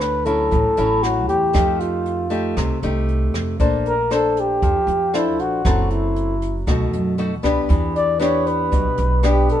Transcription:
Already playing: D2 D3
0.01 B4, cross-stick, closed hi-hat
0.26 F#3 C#4 E4 A4, closed hi-hat
0.51 A1 A2, kick, closed hi-hat
0.77 A1 F#3 C#4 E4, closed hi-hat
1.03 F#4, cross-stick, closed hi-hat
1.28 E2 G4, closed hi-hat
1.53 F2 F3 A3 D#4 G4, kick, cross-stick, closed hi-hat
1.80 F4, closed hi-hat
2.06 closed hi-hat
2.30 A3 D#4 G4, closed hi-hat
2.57 C2 C3, kick, cross-stick, closed hi-hat
2.83 C2 A3 D#4 G4, closed hi-hat
3.08 closed hi-hat
3.34 F2, cross-stick, closed hi-hat
3.60 A#1 A#3 D4 A4 C5, kick, closed hi-hat
3.86 A#4, closed hi-hat
4.11 D4 A4 C5, cross-stick, closed hi-hat
4.37 G4, closed hi-hat
4.62 F2 F3, kick, closed hi-hat
4.87 F2, closed hi-hat
5.14 D4 E4 A4 C5, cross-stick, closed hi-hat
5.39 A#1 F#4, closed hi-hat
5.65 F#1 F#3 C4 E4 A4, kick, cross-stick, closed hi-hat
5.91 E4, closed hi-hat
6.16 closed hi-hat
6.42 closed hi-hat
6.67 B1 B2 A3 D#4 F#4, kick, cross-stick, closed hi-hat
6.92 F#2, closed hi-hat
7.18 A3 D#4 F#4, closed hi-hat
7.43 B1 B3 D4 G4, kick, cross-stick, closed hi-hat
7.69 E2 E3, kick, closed hi-hat
7.96 D5, closed hi-hat
8.20 B3 D4 G4 C#5, cross-stick, closed hi-hat
8.47 B4, closed hi-hat
8.72 B1 B2, kick, closed hi-hat
8.98 B1, closed hi-hat
9.23 B3 D4 G4, cross-stick, closed hi-hat
9.49 A#1 A4, closed hi-hat

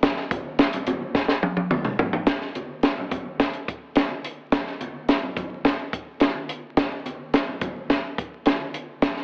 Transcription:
0.03 kick, snare, closed hi-hat
0.17 snare
0.31 kick, closed hi-hat, high conga
0.59 snare, closed hi-hat, muted conga
0.73 closed hi-hat, muted conga, low conga
0.87 closed hi-hat, high conga, low conga
1.15 kick, snare
1.28 snare
1.43 high tom
1.57 high tom
1.71 mid tom, muted conga, high conga
1.85 mid tom, muted conga
1.99 floor tom, low conga
2.13 floor tom
2.27 kick, snare, closed hi-hat, muted conga
2.41 snare, muted conga
2.55 closed hi-hat, high conga
2.83 snare, closed hi-hat, muted conga
2.98 low conga
3.11 kick, closed hi-hat, high conga, low conga
3.40 kick, snare, closed hi-hat, muted conga
3.53 closed hi-hat
3.68 kick, closed hi-hat
3.96 snare, closed hi-hat, high conga
4.10 muted conga
4.24 closed hi-hat
4.52 kick, snare, closed hi-hat
4.66 snare
4.81 closed hi-hat, high conga
5.09 snare, closed hi-hat
5.23 muted conga, low conga
5.37 kick, closed hi-hat, high conga, low conga
5.65 kick, snare, closed hi-hat, muted conga
5.79 muted conga
5.93 kick, closed hi-hat
6.20 snare, closed hi-hat, muted conga, high conga
6.49 closed hi-hat
6.77 kick, snare, closed hi-hat
6.92 muted conga
7.06 closed hi-hat, high conga
7.34 snare, closed hi-hat
7.48 low conga
7.61 kick, closed hi-hat, high conga, low conga
7.90 kick, snare, closed hi-hat
8.18 kick, closed hi-hat
8.46 snare, closed hi-hat, muted conga, high conga
8.61 muted conga
8.74 closed hi-hat
9.02 kick, snare, closed hi-hat
9.16 snare

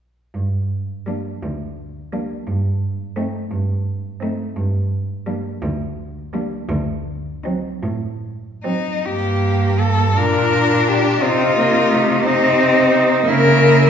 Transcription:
0.34 G2
1.07 G3 A#3 D4
1.43 D2
2.12 G3 A#3 D4
2.47 G2
3.16 A3 C4 D#4
3.51 G2
4.20 A3 C4 D#4
4.56 G2
5.27 G3 A#3 D4
5.62 D2
6.33 G3 A#3 D4
6.69 D2
7.44 F#3 C4 D#4
7.83 A2
8.64 F#3 C4 D#4
9.05 G2 A#3 G4
9.80 A4
10.16 A#2 D4 A#4
10.88 G4
11.21 C3 C4 D#4 F4
11.57 A#3
11.91 A3
12.24 C4 D#4
13.27 C#3 A#3 E4 A#4

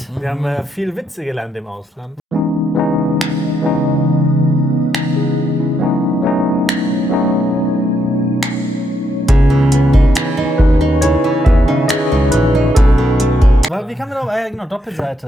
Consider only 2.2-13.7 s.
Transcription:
2.31 C#3 E3 G#3 B3 C#4 D#5
2.36 D#4
2.75 E3 G#3 B3 C#4
2.79 D#4
3.21 finger snap
3.62 E3 G#3 B3 C#4
3.66 D#4
4.94 B3 D#4, finger snap
5.16 E4 G#4
5.60 C#4 E4
5.79 B2 F#3 A3 B3 C#4 D#4 C#5
5.83 D#4
6.22 F#3 A3 B3 C#4
6.27 D#4
6.69 finger snap
7.09 F#3 A3 B3 C#4
7.13 D#4
8.43 finger snap
9.28 C#2 C#3 B3 C#4 B4 C#5 G#5 C#6, kick, closed hi-hat
9.50 E3
9.72 B3, closed hi-hat
9.93 D#4, kick
10.15 E3, finger snap, closed hi-hat
10.37 D#2 D#4
10.58 D#2 D#4 B4, kick
10.81 D#4
11.01 C#3 E4 C#5, closed hi-hat
11.24 E3
11.45 E2 D#3 E3 B3 G#4 E5, kick
11.68 C#3 D#4
11.88 E3 G#4 D#5, finger snap, closed hi-hat
12.12 C#2 D#4
12.31 A#1 E3 D#4 B4, closed hi-hat
12.55 D#4
12.75 B1 B2 C#4 A4 B4 D#5 A5, kick, closed hi-hat
12.98 D#3
13.20 A3, closed hi-hat
13.41 C#4, kick
13.63 D#3, finger snap, closed hi-hat

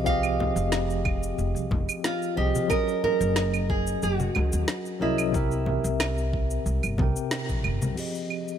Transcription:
Already playing: C2 F3 C4 G4 G#4 D#5
0.04 F3 C4 G4 G#4 F5, kick, cabasa
0.09 D#5
0.23 cabasa, claves
0.40 low conga
0.56 F1, cabasa
0.72 snare, cabasa
0.90 cabasa
1.05 kick, claves
1.23 cabasa
1.38 F1, cabasa
1.55 C2, cabasa
1.71 F1, kick, low conga
1.89 cabasa, claves
2.04 F4, snare, cabasa
2.22 cabasa
2.36 C2 F3 C4 G4 G#4 D#5
2.55 high conga, cabasa
2.68 F#3 C#4 G#4 A#4, kick, cabasa, claves
2.73 D#5
2.88 cabasa
3.04 A#4, low conga
3.21 F#1, cabasa
3.36 snare, cabasa
3.54 cabasa, claves
3.70 G#4, kick
3.87 cabasa
4.03 F#1 F#4, cabasa
4.20 high conga, cabasa
4.35 C#2, low conga, claves
4.53 D#2, cabasa
4.68 snare, cabasa
4.86 cabasa
5.00 C2 F#3 C#4 E4 G#4 A#4 D#5
5.18 cabasa, claves
5.32 C3 C4 G4 A#4, kick, cabasa
5.37 E5
5.51 cabasa
5.66 low conga
5.84 C2, cabasa
6.00 snare, cabasa, claves
6.18 cabasa
6.33 kick
6.51 cabasa
6.66 C2, cabasa
6.83 G1, cabasa, claves
6.97 C2 C3 C4 G4 A#4, kick, low conga
7.02 G5
7.16 cabasa
7.31 snare, cabasa
7.49 A#1, kick, cabasa
7.64 G1, claves
7.82 C2, high conga, cabasa
7.95 F3 C4 G4 G#4, crash, cabasa
8.00 D#5
8.15 cabasa
8.30 claves
8.48 cabasa

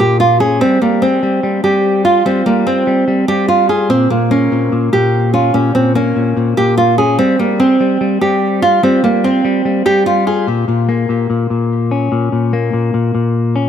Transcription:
Already playing: A#3
0.00 A#2 G4
0.20 F4
0.40 C#4 G#4
0.61 G3 C4
0.82 G3 A#3
1.02 C4
1.23 G3
1.43 G3
1.64 G3 G4
2.05 F4
2.26 G3 C4
2.46 G3 A#3
2.67 C4
2.87 G3
3.08 G3
3.28 G3 G4
3.48 F4
3.69 F4 G#4
3.90 A#2 C4
4.10 A#2 A#3
4.31 A#3 C#4
4.52 A#2
4.72 A#2
4.93 A#2 G4
5.34 C#4 F4
5.54 A#2 C#4
5.75 A#2 C4
5.95 A#3 C#4
6.16 A#2
6.37 A#2
6.57 A#2 G4
6.77 F4
6.98 C#4 G#4
7.19 G3 C4
7.39 G3 A#3
7.60 C4
7.80 G3
8.01 G3
8.21 G3 G4
8.62 F4
8.83 G3 C4
9.04 G3 A#3
9.24 C4
9.45 G3
9.65 G3
9.86 G3 G4
10.06 F4
10.27 F4 G#4
10.47 A#2
10.68 A#2
10.89 A#3
11.09 A#2
11.30 A#2
11.50 A#2
11.91 C#4
12.12 A#2
12.32 A#2
12.53 A#3
12.73 A#2
12.94 A#2
13.15 A#2
13.56 C#4

